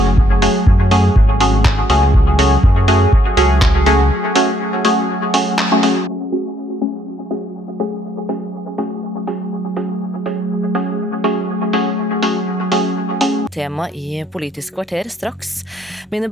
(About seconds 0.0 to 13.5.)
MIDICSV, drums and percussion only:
0, 0, Header, 1, 2, 480
1, 0, Start_track
1, 0, Key_signature, 3, "minor"
1, 0, Tempo, 491803
1, 171, Time_signature, 4, 2, 24, 8
1, 13150, End_track
2, 0, Start_track
2, 0, Title_t, "Drums"
2, 171, Note_on_c, 9, 36, 115
2, 269, Note_off_c, 9, 36, 0
2, 412, Note_on_c, 9, 46, 78
2, 509, Note_off_c, 9, 46, 0
2, 651, Note_on_c, 9, 36, 118
2, 749, Note_off_c, 9, 36, 0
2, 891, Note_on_c, 9, 46, 78
2, 989, Note_off_c, 9, 46, 0
2, 1131, Note_on_c, 9, 36, 112
2, 1229, Note_off_c, 9, 36, 0
2, 1371, Note_on_c, 9, 46, 78
2, 1469, Note_off_c, 9, 46, 0
2, 1611, Note_on_c, 9, 36, 114
2, 1611, Note_on_c, 9, 39, 84
2, 1709, Note_off_c, 9, 36, 0
2, 1709, Note_off_c, 9, 39, 0
2, 1851, Note_on_c, 9, 46, 80
2, 1949, Note_off_c, 9, 46, 0
2, 2091, Note_on_c, 9, 36, 114
2, 2189, Note_off_c, 9, 36, 0
2, 2331, Note_on_c, 9, 46, 76
2, 2429, Note_off_c, 9, 46, 0
2, 2571, Note_on_c, 9, 36, 114
2, 2669, Note_off_c, 9, 36, 0
2, 2811, Note_on_c, 9, 46, 73
2, 2909, Note_off_c, 9, 46, 0
2, 3051, Note_on_c, 9, 36, 108
2, 3149, Note_off_c, 9, 36, 0
2, 3291, Note_on_c, 9, 46, 74
2, 3389, Note_off_c, 9, 46, 0
2, 3531, Note_on_c, 9, 36, 111
2, 3531, Note_on_c, 9, 39, 88
2, 3628, Note_off_c, 9, 36, 0
2, 3628, Note_off_c, 9, 39, 0
2, 3771, Note_on_c, 9, 46, 80
2, 3868, Note_off_c, 9, 46, 0
2, 4250, Note_on_c, 9, 46, 84
2, 4348, Note_off_c, 9, 46, 0
2, 4730, Note_on_c, 9, 46, 78
2, 4828, Note_off_c, 9, 46, 0
2, 5211, Note_on_c, 9, 46, 81
2, 5308, Note_off_c, 9, 46, 0
2, 5451, Note_on_c, 9, 39, 91
2, 5548, Note_off_c, 9, 39, 0
2, 5691, Note_on_c, 9, 46, 77
2, 5788, Note_off_c, 9, 46, 0
2, 6171, Note_on_c, 9, 46, 72
2, 6269, Note_off_c, 9, 46, 0
2, 6652, Note_on_c, 9, 46, 71
2, 6749, Note_off_c, 9, 46, 0
2, 7132, Note_on_c, 9, 46, 76
2, 7229, Note_off_c, 9, 46, 0
2, 7612, Note_on_c, 9, 46, 73
2, 7709, Note_off_c, 9, 46, 0
2, 8091, Note_on_c, 9, 46, 77
2, 8189, Note_off_c, 9, 46, 0
2, 8571, Note_on_c, 9, 46, 75
2, 8669, Note_off_c, 9, 46, 0
2, 9051, Note_on_c, 9, 46, 78
2, 9149, Note_off_c, 9, 46, 0
2, 9531, Note_on_c, 9, 46, 81
2, 9629, Note_off_c, 9, 46, 0
2, 10012, Note_on_c, 9, 46, 81
2, 10109, Note_off_c, 9, 46, 0
2, 10492, Note_on_c, 9, 46, 77
2, 10589, Note_off_c, 9, 46, 0
2, 10971, Note_on_c, 9, 46, 79
2, 11069, Note_off_c, 9, 46, 0
2, 11452, Note_on_c, 9, 46, 83
2, 11549, Note_off_c, 9, 46, 0
2, 11932, Note_on_c, 9, 46, 81
2, 12029, Note_off_c, 9, 46, 0
2, 12412, Note_on_c, 9, 46, 78
2, 12509, Note_off_c, 9, 46, 0
2, 12892, Note_on_c, 9, 46, 82
2, 12989, Note_off_c, 9, 46, 0
2, 13150, End_track
0, 0, End_of_file